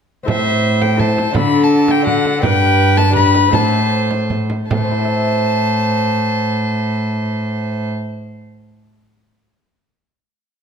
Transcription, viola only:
0.28 C5
1.00 C5
1.35 A4
2.07 A4
2.43 B4
3.14 B4
3.52 C5
4.70 C5

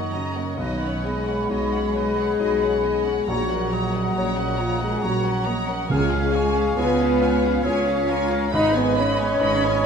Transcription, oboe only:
Already playing: C#5
0.60 B4
1.51 C#5
1.96 B4
3.29 C#5
3.73 D#5
5.03 C#5
5.47 D#5
5.91 F5
6.35 C#5
6.78 D#5
7.22 F5
7.66 G#4
8.10 A#4
8.54 B4
9.41 D#5

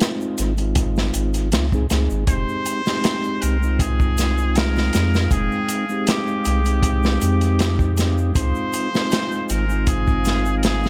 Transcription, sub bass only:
0.39 G#1
1.15 G#1
1.53 C#2
1.91 C#2
2.11 G#1
2.28 F1
3.43 C2
4.95 F2
5.31 F1
6.46 C2
7.22 F2
8.36 C#2
9.50 G#1

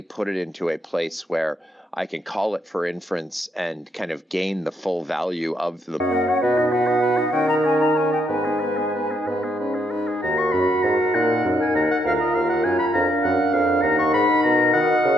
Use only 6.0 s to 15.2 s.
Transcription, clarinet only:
Already playing: D#5
6.12 C#5
6.42 B4
7.32 A#4
8.28 B4
10.22 F#5
12.04 A#5
12.94 F5
13.83 F#5
14.74 D#5

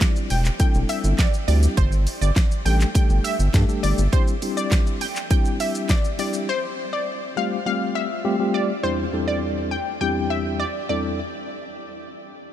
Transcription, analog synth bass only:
0.31 E1
0.75 E1
1.04 G1
1.48 D2
1.78 G1
2.22 G1
2.65 A1
3.10 G1
3.39 G1
3.54 G2
3.84 G1
3.98 G1

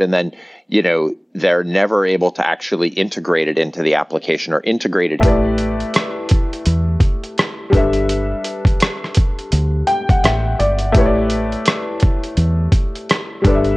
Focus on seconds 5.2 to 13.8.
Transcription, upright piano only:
Already playing: E5
5.21 A3 E4 G4
5.25 B4 D5
7.70 G3 D4 A4
7.75 B4 E5
9.87 G5
10.10 F#5
10.24 E5
10.59 D5
10.92 A3 E4 G4
10.97 B4 C#5
11.05 D5
13.42 G3 D4 A4
13.47 B4 D5
13.55 E5

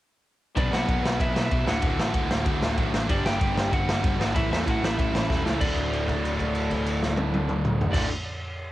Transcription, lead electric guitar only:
0.57 D4 D5
0.73 F#4 F#5
1.21 E4 E5
1.45 E4 E5
1.69 F#4 F#5
3.10 D4 D5
3.26 G4 G5
3.73 F#4 F#5
4.34 E4 E5
4.52 E4 E5
4.70 F#4 F#5
4.85 E4 E5
5.61 D5
7.93 D5

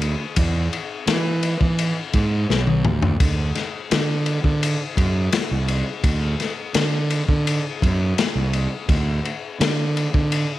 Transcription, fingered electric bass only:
Already playing: D2
0.37 E2
1.08 E3
1.61 E3
2.14 G#2
2.50 B1
2.85 D2
3.20 D2
3.92 D3
4.45 D3
4.98 F#2
5.51 C2
6.04 D2
6.75 D3
7.28 D3
7.83 F#2
8.35 C2
8.88 D2
9.60 D3
10.14 D3

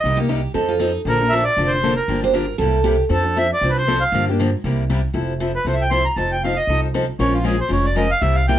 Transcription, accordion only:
Already playing: D#5
1.09 A#4
1.29 E5
1.44 D5
1.68 C5
1.96 A#4
3.12 A4
3.38 E5
3.54 D5
3.70 B4
3.78 C5
4.01 F5
5.56 B4
5.68 C5
5.74 E5
5.81 G5
5.91 C6
6.05 A#5
6.17 A5
6.32 G5
6.44 F5
6.56 D#5
7.20 C#5
7.34 F4
7.46 G#4
7.61 C5
7.73 C#5
7.85 D5
7.96 D#5
8.11 F5
8.21 E5
8.35 F5
8.48 G5

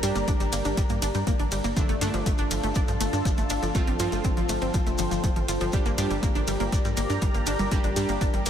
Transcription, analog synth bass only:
0.03 G2
0.16 G1
0.28 G1
0.40 G1
0.53 G1
0.65 G1
0.77 G1
0.90 G2
1.02 G1
1.15 G2
1.27 G1
1.39 G1
1.52 G1
1.64 G1
1.77 G1
1.89 G1
2.01 G2
2.14 G1
2.26 G1
2.39 G1
2.51 G1
2.63 G1
2.76 G1
2.88 G2
3.01 G1
3.13 G2
3.25 G1
3.38 G1
3.50 G1
3.63 G1
3.75 G1
3.87 G1
4.00 G2
4.12 G1
4.24 G1
4.37 G1
4.49 G1
4.62 G1
4.74 G1
4.87 F1
4.99 G1
5.11 G1
5.24 F1
5.36 G1
5.48 G1
5.61 G1
5.73 G1
5.86 G1
5.98 G2
6.10 G1
6.35 G1
6.48 G1
6.60 G1
6.72 G1
6.85 G2
6.97 G1
7.10 G2
7.22 G1
7.35 G1
7.47 G1
7.59 G1
7.72 G1
7.84 G1
7.96 G2
8.09 G1
8.21 G1
8.34 G1
8.46 G1

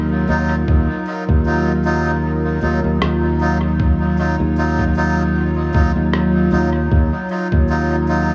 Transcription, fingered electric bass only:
Already playing: D#2
0.29 D#2
0.68 D#2
1.29 D#2
2.63 D#2
2.84 D#2
3.01 D#2
4.40 D#2
5.74 D#2
5.96 D#2
6.52 D#2
6.91 D#2
7.52 D#2

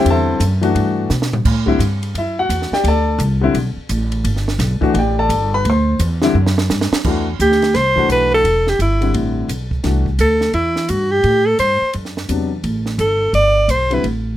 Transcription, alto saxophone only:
7.41 G4
7.76 C5
8.12 B4
8.34 A4
8.69 G4
8.82 E4
10.21 A4
10.54 E4
10.90 F#4
11.11 G4
11.46 A4
11.60 C5
13.00 A4
13.35 D5
13.71 C5
13.93 B4

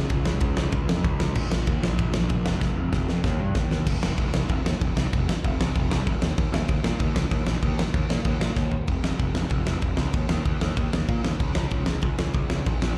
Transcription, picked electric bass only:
0.10 C#2
0.26 C#2
0.41 C#2
0.57 C#2
0.73 C#2
0.88 F2
1.04 C#2
1.36 A#1
1.67 D#2
1.82 A#1
1.99 A#1
2.14 A#1
2.30 A#1
2.45 F1
2.61 F1
2.76 F1
2.92 F1
3.08 F2
3.24 D#2
3.39 G2
3.55 D#2
3.86 F1
4.02 F1
4.18 F1
4.34 C2
4.50 F1
4.65 D#2
4.81 F1
4.95 C2
5.14 F1
5.44 F1
5.60 C2
5.76 F1
5.90 C2
6.07 F1
6.22 D#2
6.38 D#2
6.52 D#2
6.69 D#2
6.83 A#2
7.00 D#2
7.14 C#2
7.31 D#2
7.47 A#1
7.63 D#2
7.94 D#2
8.10 A#2
8.26 D#2
8.40 A#2
8.57 D#2
8.88 F1
9.03 F1
9.19 F1
9.34 F1
9.50 F1
9.66 F1
9.82 F1
9.98 C#2
10.14 D#2
10.29 D#2
10.46 D#2
10.61 D#2
10.77 D#2
10.93 D#2
11.09 A#2
11.24 D#2
11.40 C#2
11.56 C#2
11.72 C#2
11.86 C#2
12.03 C#2
12.18 C#2
12.34 C#2
12.50 C#2
12.66 A#1
12.82 A#1

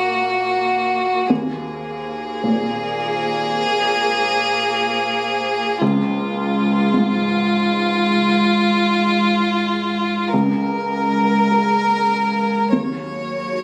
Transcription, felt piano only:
Already playing: A#2
1.30 D#2
2.44 A#2
5.82 C#2
6.94 G#2
10.33 C#2
11.51 G#4 A#4
12.72 D#2

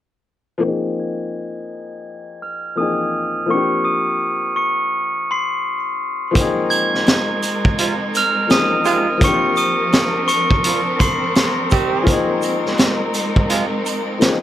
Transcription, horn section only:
7.78 C3 F3 G#3 F4
8.85 C3 F3 G#3 F4
10.65 D3 F3 A#3 F4
11.71 D#3 G3 C4 G4
13.50 C3 F3 G#3 F4

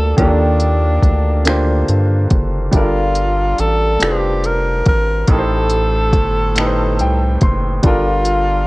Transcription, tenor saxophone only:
Already playing: A4
0.18 D4
2.75 F4
3.60 A4
4.03 G4
4.46 A#4
4.88 A#4
5.31 A4
7.86 F4

